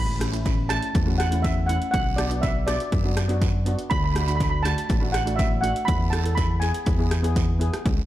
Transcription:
0.00 0.77 A1 medium
0.00 0.72 B5 medium
0.19 0.27 A3 medium
0.19 0.28 C#4 medium
0.19 0.28 E4 medium
0.19 cross-stick medium
0.19 closed hi-hat medium
0.32 0.55 A3 medium
0.32 0.55 C#4 medium
0.32 0.56 E4 medium
0.32 closed hi-hat medium
0.46 kick medium
0.46 closed hi-hat medium
0.46 short guiro medium
0.68 0.91 A3 medium
0.68 0.92 C#4 medium
0.68 0.92 E4 medium
0.68 1.20 A5 medium
0.68 cross-stick medium
0.68 closed hi-hat medium
0.68 short guiro medium
0.83 closed hi-hat medium
0.95 1.76 E2 medium
0.95 kick loud
0.95 closed hi-hat medium
0.95 long guiro medium
1.06 1.21 A3 medium
1.06 1.22 C#4 medium
1.06 1.22 F#4 medium
1.18 1.44 F#5 medium
1.18 cross-stick medium
1.18 closed hi-hat medium
1.18 short guiro medium
1.31 1.53 A3 medium
1.31 1.54 C#4 medium
1.31 1.54 E4 medium
1.31 closed hi-hat medium
1.42 1.69 E5 medium
1.42 kick medium
1.42 closed hi-hat medium
1.42 short guiro medium
1.66 1.93 A3 medium
1.66 1.94 C#4 medium
1.66 1.94 E4 medium
1.66 1.90 F#5 medium
1.66 closed hi-hat medium
1.82 closed hi-hat medium
1.91 2.75 B1 medium
1.91 2.18 F#5 medium
1.91 kick loud
1.91 closed hi-hat medium
1.91 long guiro medium
2.16 2.25 B3 medium
2.16 2.26 D4 medium
2.16 2.26 F#4 medium
2.16 2.40 D5 medium
2.16 cross-stick medium
2.16 closed hi-hat medium
2.30 2.53 B3 medium
2.30 2.53 D4 medium
2.30 2.53 F#4 medium
2.30 closed hi-hat medium
2.41 2.67 E5 medium
2.41 kick medium
2.41 closed hi-hat medium
2.41 short guiro medium
2.67 2.89 B3 medium
2.67 2.90 D4 medium
2.67 2.90 F#4 medium
2.67 3.62 D5 medium
2.67 cross-stick medium
2.67 closed hi-hat medium
2.67 short guiro medium
2.80 closed hi-hat medium
2.92 3.73 F#2 medium
2.92 kick medium
2.92 closed hi-hat medium
2.92 long guiro medium
3.04 3.19 B3 medium
3.04 3.19 D4 medium
3.04 3.20 F#4 medium
3.17 cross-stick medium
3.17 closed hi-hat medium
3.17 short guiro medium
3.28 3.51 B3 medium
3.28 3.51 D4 medium
3.28 3.52 F#4 medium
3.28 closed hi-hat medium
3.42 kick medium
3.42 closed hi-hat medium
3.42 short guiro medium
3.66 3.91 B3 medium
3.66 3.91 D4 medium
3.66 3.91 F#4 medium
3.66 closed hi-hat medium
3.79 closed hi-hat medium
3.90 4.72 D2 medium
3.90 3.97 B5 medium
3.90 kick loud
3.90 closed hi-hat medium
3.90 long guiro medium
3.98 4.03 B5 medium
4.04 4.11 B5 medium
4.12 4.22 A3 medium
4.12 4.23 D4 medium
4.12 4.19 B5 medium
4.12 cross-stick medium
4.12 closed hi-hat medium
4.16 4.23 F#4 medium
4.20 4.26 B5 medium
4.27 4.50 A3 medium
4.27 4.50 D4 medium
4.27 4.50 F#4 medium
4.27 4.34 B5 medium
4.27 closed hi-hat medium
4.35 4.42 B5 medium
4.40 4.48 B5 medium
4.40 kick medium
4.40 closed hi-hat medium
4.40 short guiro medium
4.50 4.58 B5 medium
4.63 4.87 A3 medium
4.63 4.87 D4 medium
4.63 4.87 F#4 medium
4.63 5.15 A5 medium
4.63 cross-stick medium
4.63 closed hi-hat medium
4.63 short guiro medium
4.78 closed hi-hat medium
4.89 5.71 A1 medium
4.89 kick medium
4.89 closed hi-hat medium
4.89 long guiro medium
5.01 5.16 A3 medium
5.01 5.16 D4 medium
5.01 5.17 F#4 medium
5.12 5.39 F#5 medium
5.12 cross-stick medium
5.12 closed hi-hat medium
5.12 short guiro medium
5.25 5.48 A3 medium
5.25 5.49 D4 medium
5.25 5.49 F#4 medium
5.25 closed hi-hat medium
5.36 5.47 E5 medium
5.36 kick medium
5.36 closed hi-hat medium
5.36 short guiro medium
5.61 5.87 A3 medium
5.61 5.88 D4 medium
5.61 5.88 F#4 medium
5.61 5.85 F#5 medium
5.61 closed hi-hat medium
5.76 closed hi-hat medium
5.85 6.69 E2 medium
5.85 6.12 B5 medium
5.85 kick medium
5.85 closed hi-hat medium
5.85 long guiro medium
6.10 6.20 B3 medium
6.10 6.20 E4 medium
6.10 6.21 A4 medium
6.10 6.37 A5 medium
6.10 cross-stick medium
6.10 closed hi-hat medium
6.24 6.47 B3 medium
6.24 6.47 E4 medium
6.24 6.48 A4 medium
6.24 closed hi-hat medium
6.35 6.47 B5 medium
6.35 kick medium
6.35 closed hi-hat medium
6.35 short guiro medium
6.60 6.84 B3 medium
6.60 6.84 E4 medium
6.60 6.85 G#4 medium
6.60 7.56 G#5 medium
6.60 closed hi-hat medium
6.60 short guiro medium
6.74 closed hi-hat medium
6.86 7.68 E2 medium
6.86 kick loud
6.86 closed hi-hat medium
6.86 long guiro medium
6.98 7.13 B3 medium
6.98 7.14 E4 medium
6.98 7.14 G#4 medium
7.11 cross-stick medium
7.11 closed hi-hat medium
7.11 short guiro medium
7.22 7.45 B3 medium
7.22 7.46 E4 medium
7.22 7.46 G#4 medium
7.22 closed hi-hat medium
7.36 kick medium
7.36 closed hi-hat medium
7.36 short guiro medium
7.59 7.85 B3 medium
7.59 7.85 E4 medium
7.59 7.86 G#4 medium
7.59 closed hi-hat medium
7.74 cross-stick medium
7.74 closed hi-hat medium
7.86 8.06 C#2 medium
7.86 kick loud
7.86 closed hi-hat medium
7.86 long guiro medium

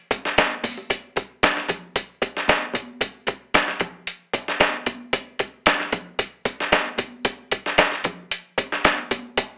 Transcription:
0.11 kick medium
0.11 closed hi-hat medium
0.11 muted conga soft
0.25 snare soft
0.38 snare loud
0.38 closed hi-hat medium
0.38 high conga medium
0.64 kick medium
0.64 open hi-hat medium
0.64 high conga medium
0.78 high conga medium
0.90 kick medium
0.90 closed hi-hat medium
0.90 muted conga soft
1.16 kick medium
1.16 closed hi-hat medium
1.16 muted conga soft
1.43 snare loud
1.43 closed hi-hat medium
1.43 high conga medium
1.57 snare soft
1.68 kick medium
1.68 closed hi-hat medium
1.68 muted conga soft
1.68 low conga medium
1.96 kick medium
1.96 closed hi-hat medium
2.22 kick medium
2.22 closed hi-hat medium
2.22 muted conga soft
2.37 snare soft
2.48 snare loud
2.48 closed hi-hat medium
2.48 high conga medium
2.73 kick medium
2.73 closed hi-hat medium
2.73 high conga medium
3.01 kick loud
3.01 closed hi-hat medium
3.01 muted conga soft
3.27 kick medium
3.27 closed hi-hat medium
3.27 muted conga soft
3.54 snare loud
3.54 closed hi-hat medium
3.54 high conga medium
3.68 snare soft
3.80 kick medium
3.80 closed hi-hat medium
3.80 muted conga soft
3.80 low conga medium
4.07 closed hi-hat medium
4.33 kick medium
4.33 closed hi-hat medium
4.33 muted conga soft
4.48 snare soft
4.60 snare loud
4.60 closed hi-hat medium
4.60 high conga medium
4.86 kick medium
4.86 closed hi-hat medium
4.86 high conga medium
5.13 kick loud
5.13 closed hi-hat medium
5.13 muted conga soft
5.39 kick medium
5.39 closed hi-hat medium
5.39 muted conga soft
5.66 snare loud
5.66 closed hi-hat loud
5.66 high conga medium
5.80 snare soft
5.92 kick medium
5.92 closed hi-hat medium
5.92 muted conga soft
5.92 low conga medium
6.19 kick medium
6.19 closed hi-hat medium
6.45 kick medium
6.45 closed hi-hat medium
6.45 muted conga soft
6.60 snare soft
6.72 snare loud
6.72 closed hi-hat medium
6.72 high conga medium
6.98 kick medium
6.98 closed hi-hat medium
6.98 high conga medium
7.25 kick loud
7.25 closed hi-hat medium
7.25 muted conga soft
7.51 kick medium
7.51 closed hi-hat medium
7.66 snare soft
7.78 snare loud
7.78 closed hi-hat medium
7.78 high conga medium
7.92 snare soft
8.04 kick medium
8.04 closed hi-hat medium
8.04 muted conga soft
8.04 low conga medium
8.31 closed hi-hat medium
8.58 kick medium
8.58 closed hi-hat medium
8.58 muted conga soft
8.72 snare soft
8.85 snare loud
8.85 closed hi-hat medium
8.85 high conga medium
9.11 kick medium
9.11 closed hi-hat medium
9.11 high conga medium
9.37 kick loud
9.37 closed hi-hat medium
9.37 muted conga soft

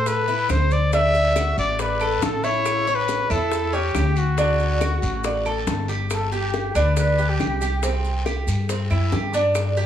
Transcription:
0.00 0.45 A2 loud
0.00 0.27 A4 medium
0.06 0.52 B4 medium
0.06 high bongo medium
0.06 long guiro medium
0.06 maracas medium
0.28 0.49 E4 medium
0.28 maracas soft
0.49 1.51 D2 medium
0.49 0.91 C5 medium
0.49 0.74 C5 loud
0.49 high bongo medium
0.49 low bongo medium
0.49 short guiro medium
0.49 claves medium
0.49 maracas medium
0.71 0.93 D5 medium
0.71 short guiro medium
0.71 maracas soft
0.93 1.35 D4 medium
0.93 1.54 E5 loud
0.93 high bongo medium
0.93 long guiro medium
0.93 maracas medium
1.14 high bongo soft
1.14 maracas soft
1.36 1.78 F#4 medium
1.36 high bongo medium
1.36 short guiro medium
1.36 claves medium
1.36 maracas medium
1.57 2.18 A1 loud
1.57 1.82 D5 loud
1.57 short guiro medium
1.57 maracas soft
1.79 2.24 B4 medium
1.79 2.00 D5 medium
1.79 high bongo medium
1.79 long guiro medium
1.79 maracas medium
2.00 2.42 A4 medium
2.00 high bongo soft
2.00 claves medium
2.00 maracas soft
2.22 3.24 A1 medium
2.22 2.46 A4 loud
2.22 high bongo medium
2.22 low bongo medium
2.22 short guiro medium
2.22 maracas medium
2.44 2.85 E4 medium
2.44 2.97 C#5 loud
2.44 high bongo soft
2.44 short guiro medium
2.44 maracas soft
2.65 high bongo medium
2.65 long guiro medium
2.65 claves medium
2.65 maracas medium
2.87 3.29 C#5 medium
2.87 maracas soft
2.95 3.33 B4 loud
3.08 high bongo medium
3.08 short guiro medium
3.08 maracas medium
3.30 3.91 E2 loud
3.30 3.72 E4 medium
3.30 3.76 A4 loud
3.30 short guiro medium
3.30 claves medium
3.30 maracas soft
3.51 high bongo medium
3.51 long guiro medium
3.51 maracas medium
3.73 3.94 C#4 medium
3.73 4.20 G4 loud
3.73 maracas soft
3.94 4.96 D2 loud
3.94 4.36 G4 medium
3.94 high bongo medium
3.94 low bongo medium
3.94 short guiro medium
3.94 claves medium
3.94 maracas medium
4.16 5.68 F#4 medium
4.16 short guiro medium
4.16 maracas soft
4.37 4.80 D4 medium
4.37 high bongo medium
4.37 long guiro medium
4.37 maracas medium
4.60 high bongo soft
4.60 maracas soft
4.80 5.23 F#4 medium
4.80 high bongo medium
4.80 short guiro medium
4.80 claves medium
4.80 maracas medium
5.02 5.63 A1 loud
5.02 short guiro medium
5.02 maracas soft
5.24 5.45 D5 medium
5.24 high bongo medium
5.24 long guiro medium
5.24 maracas medium
5.46 5.88 A4 medium
5.46 high bongo soft
5.46 claves medium
5.46 maracas soft
5.67 6.69 G1 loud
5.67 high bongo medium
5.67 low bongo medium
5.67 short guiro medium
5.67 maracas medium
5.88 6.10 G4 medium
5.88 high bongo soft
5.88 short guiro medium
5.88 maracas soft
6.10 6.31 A4 medium
6.10 high bongo medium
6.10 long guiro medium
6.10 claves medium
6.10 maracas medium
6.32 6.74 G4 medium
6.32 6.77 G4 medium
6.32 high bongo soft
6.32 maracas soft
6.54 high bongo medium
6.54 short guiro medium
6.54 maracas soft
6.75 7.36 D2 loud
6.75 7.17 D4 medium
6.75 6.96 B4 loud
6.75 high bongo soft
6.75 short guiro medium
6.75 claves medium
6.75 maracas medium
6.96 7.30 B4 loud
6.96 high bongo medium
6.96 long guiro medium
6.96 maracas medium
7.18 7.60 G4 medium
7.18 maracas soft
7.29 8.15 G4 medium
7.39 8.41 C2 medium
7.39 high bongo soft
7.39 low bongo medium
7.39 short guiro medium
7.39 claves medium
7.39 maracas soft
7.61 7.82 G4 medium
7.61 high bongo soft
7.61 short guiro medium
7.61 maracas medium
7.83 8.25 C4 medium
7.83 high bongo medium
7.83 long guiro medium
7.83 maracas medium
8.05 high bongo soft
8.05 maracas soft
8.26 8.68 G4 medium
8.26 high bongo medium
8.26 short guiro medium
8.26 claves medium
8.26 maracas soft
8.47 8.87 G2 medium
8.47 high bongo soft
8.47 short guiro medium
8.47 maracas medium
8.69 8.90 C4 medium
8.69 high bongo medium
8.69 long guiro medium
8.69 maracas medium
8.90 9.10 F#2 medium
8.90 9.11 E4 medium
8.90 claves medium
8.90 maracas soft
9.12 9.86 G2 medium
9.12 9.33 G4 medium
9.12 high bongo soft
9.12 low bongo medium
9.12 short guiro medium
9.12 maracas soft
9.34 9.76 D4 medium
9.34 high bongo soft
9.34 short guiro medium
9.34 maracas medium
9.55 high bongo medium
9.55 long guiro medium
9.55 claves medium
9.55 maracas medium
9.77 9.86 G4 medium
9.77 high bongo soft
9.77 maracas soft

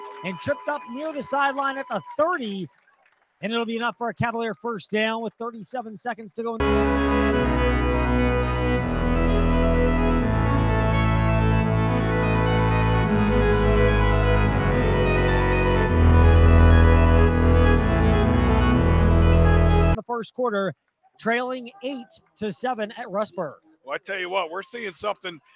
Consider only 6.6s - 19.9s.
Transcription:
6.60 7.29 C#2 medium
6.60 7.29 C#3 medium
6.60 6.81 G#3 medium
6.60 6.71 B4 medium
6.72 6.83 E5 medium
6.84 6.95 B4 medium
6.96 7.07 G#4 medium
7.08 7.29 G#3 medium
7.08 7.19 B4 medium
7.20 7.31 E5 medium
7.32 8.75 B1 medium
7.32 8.74 B2 medium
7.32 7.43 B4 medium
7.44 7.55 D#4 medium
7.56 7.78 B3 medium
7.56 7.68 B4 medium
7.69 7.80 F#5 medium
7.81 7.92 B4 medium
7.93 8.04 D#4 medium
8.05 8.27 B3 medium
8.05 8.16 B4 medium
8.18 8.29 F#5 medium
8.30 8.41 B4 medium
8.42 8.53 D#4 medium
8.54 8.75 B3 medium
8.54 8.65 B4 medium
8.67 8.77 F#5 medium
8.79 10.18 E1 medium
8.79 10.18 E2 medium
8.91 9.02 B2 medium
9.03 9.14 B3 medium
9.15 9.26 E4 medium
9.28 9.38 G#4 medium
9.39 9.49 E5 medium
9.52 9.62 B4 medium
9.63 9.73 E5 medium
9.75 9.85 B4 medium
9.86 9.97 E5 medium
9.98 10.08 G#4 medium
10.09 10.20 E4 medium
10.20 11.60 A1 medium
10.20 11.60 A2 medium
10.33 10.44 E3 medium
10.45 10.56 C#4 medium
10.57 10.68 E4 medium
10.68 10.80 A4 medium
10.80 10.91 E5 medium
10.92 11.03 C#5 medium
11.04 11.15 E5 medium
11.16 11.27 C#5 medium
11.27 11.39 E5 medium
11.40 11.51 A4 medium
11.52 11.62 E4 medium
11.63 13.01 A1 medium
11.63 13.01 A2 medium
11.75 11.86 A3 medium
11.87 11.98 B3 medium
11.98 12.10 F#4 medium
12.10 12.22 B4 medium
12.22 12.33 D#5 medium
12.34 12.45 B4 medium
12.46 12.57 F#5 loud
12.57 12.68 B4 medium
12.70 12.81 D#5 medium
12.81 12.92 B4 medium
12.93 13.03 F#4 medium
13.05 14.43 G#1 medium
13.05 14.43 G#2 medium
13.17 13.28 G#3 medium
13.29 13.40 B3 medium
13.41 13.51 G#4 medium
13.52 13.63 B4 medium
13.64 13.75 E5 medium
13.76 13.87 B4 medium
13.88 13.98 G#5 loud
14.00 14.10 B4 medium
14.11 14.22 E5 medium
14.23 14.34 B4 medium
14.35 14.45 G#4 medium
14.47 15.83 F#1 medium
14.47 15.83 F#2 medium
14.58 14.69 F#3 medium
14.70 14.80 B3 medium
14.81 14.92 A4 medium
14.93 15.04 B4 medium
15.05 15.15 D#5 medium
15.16 15.27 B4 medium
15.28 15.39 A5 loud
15.40 15.51 B4 medium
15.51 15.62 D#5 medium
15.63 15.74 B4 medium
15.75 15.85 A4 medium
15.87 17.24 E1 loud
15.87 17.24 E2 loud
16.00 16.10 B2 medium
16.12 16.22 B3 medium
16.23 16.33 G#4 medium
16.34 16.45 B4 medium
16.47 16.57 E5 medium
16.59 16.69 B4 medium
16.70 16.81 G#5 loud
16.83 16.93 B4 medium
16.94 17.04 E5 medium
17.06 17.16 B4 medium
17.17 17.27 G#4 medium
17.29 17.74 E1 loud
17.29 17.74 E2 medium
17.41 17.51 B2 medium
17.53 17.63 B3 medium
17.64 17.74 G#4 loud
17.77 18.23 A1 loud
17.77 18.23 A2 medium
17.88 17.99 E3 medium
18.00 18.11 A3 medium
18.12 18.22 G#4 loud
18.24 18.71 B1 loud
18.24 18.71 B2 loud
18.36 18.47 F#3 medium
18.48 18.59 A3 medium
18.60 18.70 F#4 loud
18.72 19.95 E1 medium
18.72 19.95 E2 medium
18.85 18.96 B2 medium
18.97 19.08 G#3 medium
19.09 19.20 E4 medium
19.21 19.32 B4 medium
19.32 19.43 E5 loud
19.44 19.55 G#4 medium
19.56 19.68 E5 medium
19.69 19.80 G#4 medium
19.81 19.92 E5 medium

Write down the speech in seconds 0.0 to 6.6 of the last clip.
and tripped up near the sideline at the 30. And it'll be enough for a Cavalier first down with 37 seconds to go in